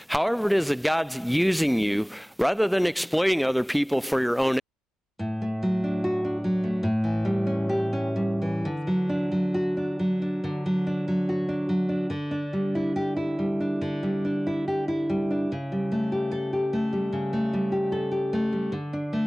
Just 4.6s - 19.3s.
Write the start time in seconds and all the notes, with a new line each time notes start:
5.19 A2
5.42 A3
5.63 F#3
5.84 D4
6.04 F#4
6.25 D4
6.44 F#3
6.64 A3
6.83 A2
7.04 E3
7.25 G3
7.47 C#4
7.69 G4
7.93 C#4
8.16 G3
8.42 E3
8.65 D3
8.87 F#3
9.09 D4
9.31 F#3
9.54 F#4
9.77 D4
9.99 F#3
10.22 D4
10.44 D3
10.66 F#3
10.87 D4
11.08 F#3
11.29 F#4
11.49 D4
11.69 F#3
11.89 D4
12.10 D3
12.31 D4
12.53 G3
12.75 E4
12.96 G4
13.16 E4
13.38 G3
13.60 D4
13.81 D3
14.03 G3
14.25 D4
14.47 E4
14.68 G4
14.88 E4
15.09 G3
15.31 D4
15.52 C#3
15.72 G3
15.92 A3
16.12 G4
16.32 A4
16.53 G4
16.73 A3
16.93 G3
17.13 C#3
17.33 A3
17.54 G3
17.72 G4
17.92 A4
18.11 G4
18.33 A3
18.52 G3
18.72 D3
18.93 D4
19.13 A3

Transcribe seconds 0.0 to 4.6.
However, it is that God's using you, rather than exploiting other people for your own